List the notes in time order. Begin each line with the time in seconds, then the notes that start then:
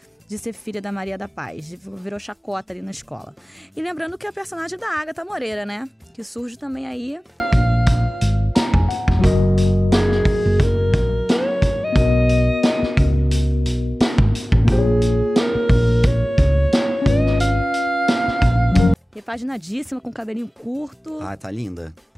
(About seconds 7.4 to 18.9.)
Already playing: F4 B4 C#5 F5
7.53 A#1, kick, closed hi-hat
7.86 kick, closed hi-hat
8.21 G#1, closed hi-hat
8.55 A#5, muted fingered electric bass stroke, snare, closed hi-hat
8.73 F1 G#5, kick
8.89 F#5, closed hi-hat
9.08 F1, kick, snare
9.19 F#3 F#4
9.24 F#1 A#4 D#5, kick, closed hi-hat
9.57 closed hi-hat
9.92 G#4, snare, closed hi-hat
10.11 snare
10.25 muted fingered electric bass stroke, kick, open hi-hat
10.46 F#1
10.59 A#4, kick, closed hi-hat
10.94 A#1, kick, closed hi-hat
11.29 C#5, snare, closed hi-hat
11.62 kick, closed hi-hat
11.84 D#5
11.93 B1 B3 F#4, kick, closed hi-hat
11.98 A#4 D#5
12.29 closed hi-hat
12.63 snare, closed hi-hat
12.83 muted fingered electric bass stroke, snare
12.97 C#2, kick, closed hi-hat
13.31 closed hi-hat
13.66 B1, closed hi-hat
14.00 muted fingered electric bass stroke, snare, closed hi-hat
14.18 G#1, kick
14.35 closed hi-hat
14.52 A1, kick
14.65 A#1 A#3 F4, kick, closed hi-hat
14.70 G#4 C5
14.79 C#5
15.02 closed hi-hat
15.36 snare, closed hi-hat
15.40 A#4
15.55 muted fingered electric bass stroke
15.69 A#1, kick, open hi-hat
16.03 C#5, kick, closed hi-hat
16.38 C#2, kick, closed hi-hat
16.72 snare, closed hi-hat
17.02 C#4 F4
17.06 G#1 B4 D#5, kick, closed hi-hat
17.26 snare
17.40 F5, closed hi-hat
17.74 closed hi-hat
18.08 snare, closed hi-hat
18.28 muted fingered electric bass stroke, snare
18.42 A#1, kick, closed hi-hat
18.72 F#3 C#4, closed hi-hat
18.76 F#1 F3 A#4, kick